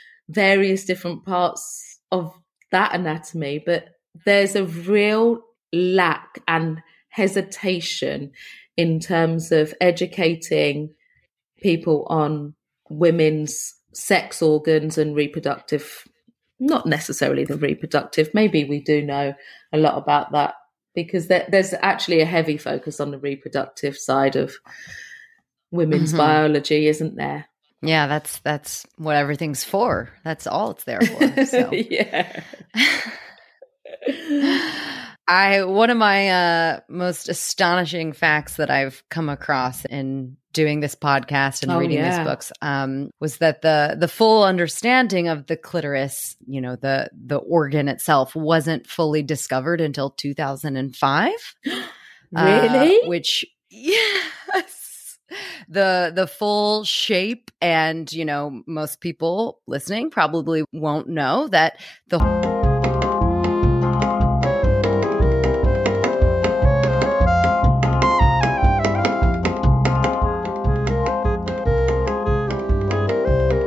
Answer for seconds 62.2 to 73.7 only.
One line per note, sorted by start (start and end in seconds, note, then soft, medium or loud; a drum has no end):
62.20 62.47 F2 medium
62.20 62.47 C5 medium
62.20 davul low medium
62.43 62.81 F3 medium
62.43 62.81 G#3 medium
62.43 62.55 C4 medium
62.43 62.56 F4 medium
62.43 62.65 A#4 medium
62.43 davul high medium
62.63 62.98 C2 medium
62.63 62.79 G#4 medium
62.63 davul low medium
62.79 63.00 F3 medium
62.79 63.00 G#3 medium
62.79 62.94 C4 medium
62.79 62.87 G#4 medium
62.84 62.95 F4 medium
62.84 63.20 G4 medium
62.84 davul high medium
62.94 davul high soft
63.01 63.42 F3 medium
63.01 63.42 G#3 medium
63.01 63.13 C4 medium
63.01 63.13 F4 medium
63.01 davul high medium
63.12 davul high soft
63.21 63.47 F2 medium
63.21 64.17 F4 medium
63.21 davul low medium
63.43 63.80 F3 medium
63.43 63.80 G#3 medium
63.43 63.55 C4 medium
63.43 63.56 F4 medium
63.43 davul high medium
63.63 63.98 C2 medium
63.63 davul low medium
63.81 63.98 F3 medium
63.81 63.99 G#3 medium
63.81 63.94 C4 medium
63.81 63.94 F4 medium
63.93 davul high soft
64.00 64.27 F3 medium
64.00 64.27 G#3 medium
64.00 64.13 C4 medium
64.00 64.13 F4 medium
64.00 davul high medium
64.10 davul high soft
64.20 64.46 C2 medium
64.20 davul low medium
64.41 64.82 E3 medium
64.41 64.82 G3 medium
64.41 64.54 C4 medium
64.41 64.54 E4 medium
64.41 64.65 C#5 medium
64.41 davul high medium
64.63 64.99 G2 loud
64.63 64.83 C5 medium
64.63 davul low loud
64.83 65.02 E3 medium
64.83 65.01 G3 medium
64.83 64.95 C4 medium
64.83 64.95 E4 medium
64.83 65.05 A#4 medium
64.83 davul high medium
64.93 davul high soft
65.03 65.43 E3 medium
65.03 65.43 G3 medium
65.03 65.14 C4 medium
65.03 65.14 E4 medium
65.03 65.24 G#4 medium
65.03 davul high medium
65.12 davul high soft
65.20 65.47 C2 medium
65.20 65.64 A#4 loud
65.20 davul low loud
65.32 davul high soft
65.44 65.82 E3 medium
65.44 65.83 G3 medium
65.44 65.56 C4 medium
65.44 65.56 E4 medium
65.44 davul high medium
65.54 davul high soft
65.63 65.99 G2 medium
65.63 65.88 C5 medium
65.63 davul low loud
65.75 davul high soft
65.83 66.00 E3 medium
65.83 66.01 G3 medium
65.83 65.95 C4 medium
65.83 65.96 E4 medium
65.83 66.09 A#4 medium
65.83 davul high medium
65.95 davul high soft
66.01 66.27 E3 medium
66.01 66.27 G3 medium
66.01 66.13 C4 medium
66.01 66.14 E4 medium
66.01 davul high medium
66.08 66.67 C5 medium
66.13 davul high soft
66.22 66.47 F2 medium
66.22 davul low loud
66.42 66.82 F3 medium
66.42 66.82 G#3 medium
66.42 66.55 C4 medium
66.42 66.55 F4 medium
66.42 davul high medium
66.62 66.97 C2 medium
66.62 66.90 C#5 loud
66.62 davul low loud
66.83 67.00 F3 medium
66.83 67.01 G#3 medium
66.83 66.95 C4 medium
66.83 66.95 F4 medium
66.83 davul high medium
66.88 67.08 C5 loud
66.93 davul high soft
67.01 67.41 F3 medium
67.01 67.43 G#3 medium
67.01 67.14 C4 medium
67.01 67.14 F4 medium
67.01 davul high medium
67.06 67.24 C#5 medium
67.11 davul high soft
67.20 67.46 F2 medium
67.20 davul low medium
67.27 67.63 F5 loud
67.42 67.82 F3 medium
67.42 67.82 G#3 medium
67.42 67.55 C4 medium
67.42 67.55 F4 medium
67.42 davul high medium
67.63 67.99 C2 loud
67.63 davul low medium
67.83 68.00 F3 medium
67.83 68.01 G#3 medium
67.83 67.95 C4 medium
67.83 67.96 F4 medium
67.83 davul high medium
67.93 davul high soft
68.02 68.27 F3 medium
68.02 68.27 G#3 medium
68.02 68.14 C4 medium
68.02 68.13 F4 medium
68.02 68.21 C6 loud
68.02 davul high medium
68.11 davul high soft
68.19 68.47 C2 loud
68.19 68.42 A#5 loud
68.19 davul low loud
68.41 68.82 E3 medium
68.41 68.83 G3 medium
68.41 68.59 G#5 medium
68.41 davul high medium
68.45 68.56 C4 medium
68.45 68.56 E4 medium
68.58 68.81 G5 medium
68.63 68.99 G2 loud
68.63 davul low loud
68.79 68.97 E5 loud
68.84 69.01 E3 medium
68.84 69.02 G3 medium
68.84 68.95 C4 medium
68.84 68.96 E4 medium
68.84 davul high medium
68.95 69.42 F5 medium
68.95 68.99 G5 medium
68.95 davul high soft
69.02 69.28 E3 medium
69.02 69.28 G3 medium
69.02 69.14 C4 medium
69.02 69.14 E4 medium
69.02 davul high medium
69.12 davul high soft
69.22 69.48 F2 medium
69.22 davul low loud
69.34 davul high soft
69.43 69.83 F3 medium
69.43 69.84 G#3 medium
69.43 69.55 C4 medium
69.43 69.56 F4 medium
69.43 davul high medium
69.57 davul high soft
69.63 69.99 C2 loud
69.63 davul low loud
69.85 70.01 F3 medium
69.85 70.02 G#3 medium
69.85 69.96 C4 medium
69.85 69.97 F4 loud
69.85 davul high medium
69.95 davul high soft
70.03 70.28 F3 medium
70.03 70.28 G#3 medium
70.03 70.15 C4 medium
70.03 70.15 F4 medium
70.03 davul high medium
70.13 davul high soft
70.22 70.48 F2 medium
70.22 70.45 G#4 medium
70.22 davul low medium
70.42 70.84 F3 soft
70.42 70.85 G#3 medium
70.42 70.56 C4 soft
70.42 70.56 F4 medium
70.42 davul high soft
70.47 70.68 G4 medium
70.56 davul high soft
70.64 71.00 C2 medium
70.64 70.88 G#4 medium
70.64 davul low medium
70.76 davul high soft
70.85 71.02 F3 medium
70.85 71.03 G#3 soft
70.85 70.97 C4 medium
70.85 70.98 F4 medium
70.85 davul high medium
70.89 71.09 A#4 medium
71.03 71.45 F3 medium
71.03 71.45 G#3 soft
71.03 71.16 C4 medium
71.03 71.16 F4 medium
71.03 davul high medium
71.08 71.24 C5 medium
71.24 71.50 F2 medium
71.24 71.35 G#4 medium
71.24 davul low medium
71.46 71.86 F3 medium
71.46 71.86 G#3 soft
71.46 71.59 C4 medium
71.46 71.59 F4 medium
71.46 71.65 C5 medium
71.46 davul high medium
71.58 davul high soft
71.65 72.01 C2 medium
71.65 72.08 A#4 loud
71.65 davul low medium
71.78 davul high soft
71.87 72.04 F3 medium
71.87 72.05 G#3 medium
71.87 71.99 C4 medium
71.87 72.00 F4 medium
71.87 davul high medium
72.05 72.32 F3 medium
72.05 72.31 G#3 soft
72.05 72.18 C4 soft
72.05 72.18 F4 medium
72.05 72.24 G#4 medium
72.05 davul high medium
72.25 72.52 C2 medium
72.25 72.49 G#4 medium
72.25 davul low medium
72.47 72.86 E3 medium
72.47 72.86 G3 medium
72.47 72.60 C4 soft
72.47 72.61 E4 medium
72.47 72.92 G4 medium
72.47 davul high medium
72.59 davul high soft
72.69 73.05 G2 medium
72.69 davul low medium
72.81 davul high soft
72.88 73.06 E3 medium
72.88 73.06 G3 medium
72.88 73.01 C4 medium
72.88 73.01 E4 medium
72.88 73.08 G#4 medium
72.88 davul high medium
73.07 73.48 E3 medium
73.07 73.48 G3 medium
73.07 73.19 C4 medium
73.07 73.20 E4 medium
73.07 73.26 A#4 medium
73.07 davul high medium
73.25 73.53 C2 medium
73.25 73.53 C5 medium
73.25 davul low medium
73.40 davul high soft
73.49 73.66 E3 medium
73.49 73.66 G3 medium
73.49 73.61 C4 medium
73.49 73.62 E4 medium
73.49 73.66 A#4 medium
73.49 davul high soft
73.61 davul high soft